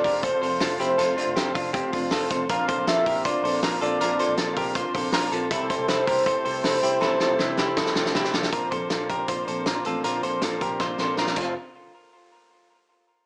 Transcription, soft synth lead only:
Already playing: D5
0.24 C5
0.80 C5
2.50 F5
2.88 E5
3.25 D5
3.82 D5
5.50 A4
5.89 C5
6.06 C5

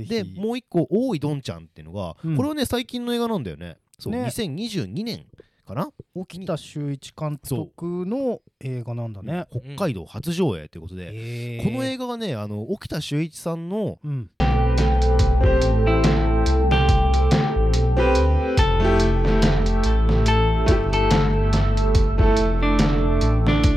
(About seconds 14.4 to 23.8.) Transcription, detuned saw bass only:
Already playing: B1
15.62 A1
16.46 C2
17.56 A1
17.73 B1
18.15 D2
18.58 F1
19.85 A1
20.68 G1
22.37 F1
23.22 A1

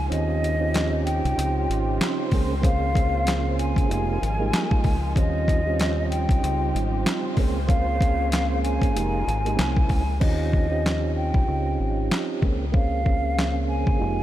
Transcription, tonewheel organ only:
0.10 C4 C#4 D#4 F4 G4
0.59 C4 C#4 D#4 F4 G4
1.36 C4 C#4 D#4 F4 G4
2.32 C#3 A#3 C4 C#4 G#4
2.61 C#3 A#3 C4 C#4 G#4
2.93 C#3 A#3 C4 C#4 G#4
3.88 G#3 A#3 D#4 F4 G4
4.39 G3 G#3 A#3 D#4 F4
5.15 G3 C4 C#4 F4
5.67 G3 C4 C#4 F4
6.39 G3 C4 D#4 F4
7.37 A#3 C4 C#4 G#4
7.67 A#3 C4 C#4 G#4
7.99 A#3 C4 C#4 G#4
8.94 G#3 A#3 D#4 G4
9.45 G#3 A#3 D#4 G4
9.55 A#3 C4 C#4 E4
10.20 C4 C#4 D#4 F4 G4
10.70 C4 C#4 D#4 F4 G4
11.46 C4 C#4 D#4 F4 G4
12.42 C#3 A#3 C4 C#4 G#4
12.72 C#3 A#3 C4 C#4 G#4
13.04 C#3 A#3 C4 C#4 G#4
13.98 G#3 A#3 D#4 F4 G4

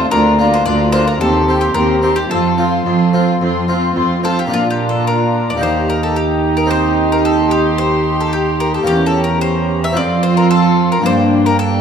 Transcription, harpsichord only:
0.11 D2
0.39 A#3 D4 F4
0.66 D2
0.93 A#3 D4 F4
1.20 D#2
1.48 C4 G4
1.75 D#2
2.03 C4 G4
2.30 F2
2.58 C4 F4
2.86 F2
3.13 C4 F4
3.42 F2
3.68 C4 F4
3.96 F2
4.23 C4 F4
4.47 A#3 D4 F4
4.51 A#2
5.56 A#3 D#4 G4
5.61 D#2
6.66 C4 D#4 G4
8.83 A#3 C#4 G4
8.88 E2
9.92 C4 F4
9.97 F2
11.02 G2 A#3 D4

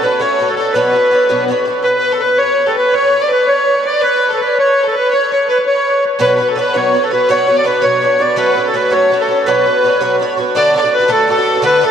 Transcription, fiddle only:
0.03 B4
0.19 C#5
0.49 A4
0.55 A4
0.74 B4
1.83 B4
2.12 A4
2.21 B4
2.38 C#5
2.66 G4 A4
2.76 B4
2.95 C#5
3.21 D5
3.29 B4
3.46 C#5
3.85 D5
4.02 B4
4.30 A4
4.38 B4
4.48 D5
4.55 C#5
4.84 A4
4.92 B4
5.11 C#5
5.30 C#5
5.48 B4
5.66 C#5
6.21 B4
6.35 B4
6.48 A4
6.58 B4
6.74 C#5
7.04 A4
7.12 B4
7.29 C#5
7.57 D5
7.65 B4
7.82 C#5
8.38 B4
8.66 A4
8.75 B4
8.93 C#5
9.22 A4
9.46 B4
10.56 D5
10.76 D5
10.89 B4 C#5
11.10 A4
11.30 A4
11.65 B4
11.84 A4

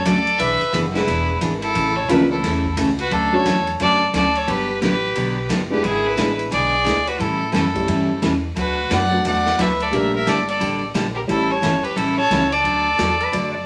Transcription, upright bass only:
0.06 D2
0.40 B1
0.61 muted upright bass stroke
0.74 F#1
1.07 E1
1.41 G#1
1.75 A1
2.09 C#2
2.43 E2
2.77 C#2
3.11 D2
3.46 E2
3.80 F#2
4.13 D2
4.48 G1
4.82 A1
5.16 B1
5.50 F#1
5.85 G#1
6.19 A1
6.53 B1
6.87 D2
7.20 A2
7.54 F#2
7.88 G2
8.22 E2
8.57 D2
8.91 F#2
9.25 E2
9.59 D2
9.93 A#1
10.27 G1
10.61 A1
10.95 A#1
11.29 A1
11.63 G1
11.85 muted upright bass stroke
11.96 A1
12.30 C#2
12.64 D2
12.99 E2
13.33 F#2

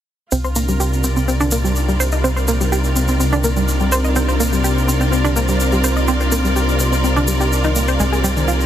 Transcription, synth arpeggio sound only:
0.32 C4
0.44 C5
0.56 A#3
0.69 G3
0.80 G4
1.04 C4
1.17 C4
1.28 C4
1.40 D4
1.52 A#3
1.64 G3
1.88 G3
2.00 C5
2.13 D#5
2.24 C4
2.36 C5
2.48 A#3
2.61 G3
2.72 G4
2.96 C4
3.09 C4
3.20 C4
3.33 D4
3.44 A#3
3.57 G3
3.81 G3
3.92 C5
4.04 D#5
4.16 C4
4.28 C5
4.40 A#3
4.53 G3
4.64 G4
4.88 C4
5.01 C4
5.12 C4
5.24 D4
5.36 A#3
5.49 G3
5.72 G3
5.84 C5
5.96 D#5
6.08 C4
6.21 C5
6.32 A#3
6.45 G3
6.56 G4
6.80 C4
6.93 C4
7.04 C4
7.16 D4
7.28 G3
7.40 G4
7.64 D#4
7.76 A#3
7.88 C5
8.00 G#3
8.12 G#4
8.24 G3
8.36 D#3
8.48 F4

